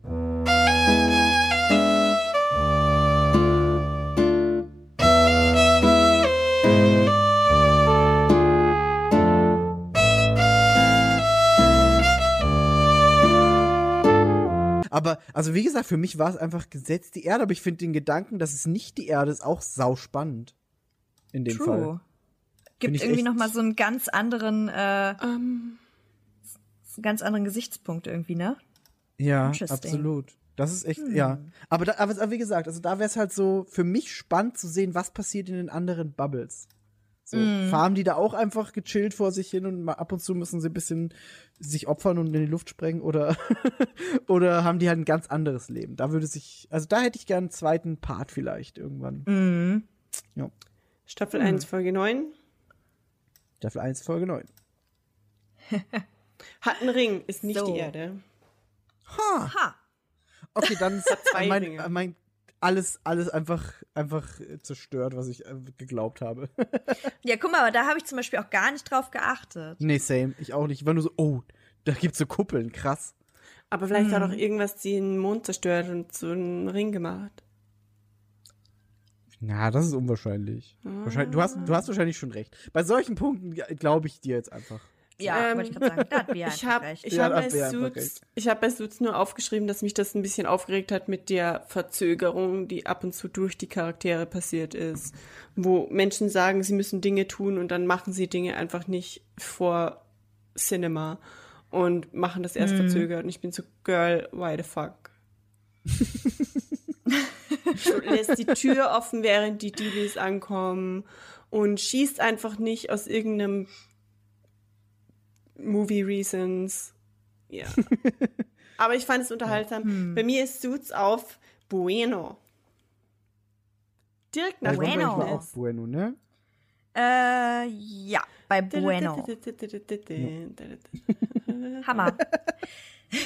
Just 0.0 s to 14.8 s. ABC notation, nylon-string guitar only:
X:1
M:3/4
L:1/8
Q:1/4=73
K:none
V:1 name="Nylon-string guitar"
z2 [^G,B,E] z [G,B,D] z | z2 [A,DF] z [A,DF] z | z2 [^G,B,E] z [B,,G,E] z | z2 [A,DF] z [A,DF] z |
z2 [E,A,C] z [A,CE] z | z2 [A,DF] z [DFA] z |]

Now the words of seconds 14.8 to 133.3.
Aber, also wie gesagt, für mich war es einfach gesetzt die Erde. Aber ich finde den Gedanken, dass es nicht die Erde ist, auch sau spannend. In dem Fall. True. Gibt ich irgendwie noch mal so einen ganz anderen, äh, Ähm, einen ganz anderen Gesichtspunkt irgendwie, ne? Ja, absolut. Das ist echt, ja. Aber, da, aber, aber wie gesagt, also da wäre es halt so für mich spannend zu sehen, was passiert in den anderen Bubbles. So, farmen die da auch einfach gechillt vor sich hin und mal ab und zu müssen sie ein bisschen sich opfern und in die Luft sprengen oder, oder haben die halt ein ganz anderes Leben? Da würde sich, also da hätte ich gern einen zweiten Part vielleicht irgendwann. Ja. Staffel Hm. 1, Folge 9. Staffel 1, Folge 9. Hat einen Ring, ist nicht So. die Erde. Ha! Okay, dann ist zwei mein, Ringe. mein, alles, alles einfach, einfach zerstört, was ich äh, geglaubt habe. Ja, guck mal, aber da habe ich zum Beispiel auch gar nicht drauf geachtet. Nee, same. Ich auch nicht. Ich war nur so, oh, da gibt's so Kuppeln, krass. Aber vielleicht Hm. hat auch irgendwas den Mond zerstört und so einen Ring gemacht. Na, das ist unwahrscheinlich. Wahrscheinlich, du hast, du hast wahrscheinlich schon recht. Bei solchen Punkten glaube ich dir jetzt einfach. Ja, Ähm, wollte ich gerade sagen. Da hat Bea Ich habe recht. ich Ja, hab da bei Suits, ich hab bei Suits nur aufgeschrieben, dass mich das ein bisschen aufgeregt hat mit der Verzögerung, die ab und zu durch die Charaktere passiert ist, wo Menschen sagen, sie müssen Dinge tun und dann machen sie Dinge einfach nicht vor Cinema und machen das Mhm. erst verzögert und ich bin so, Girl, why the fuck? lässt die Tür offen, während die DBs ankommen und schießt einfach nicht aus irgendeinem Movie Reasons. Ja. Aber ich fand es unterhaltsam. Bei mir ist Suits auf Bueno. Direkt nach Also Bueno. war auch Wellness. Bueno, ne? Äh, ja, bei Bueno. Hammer.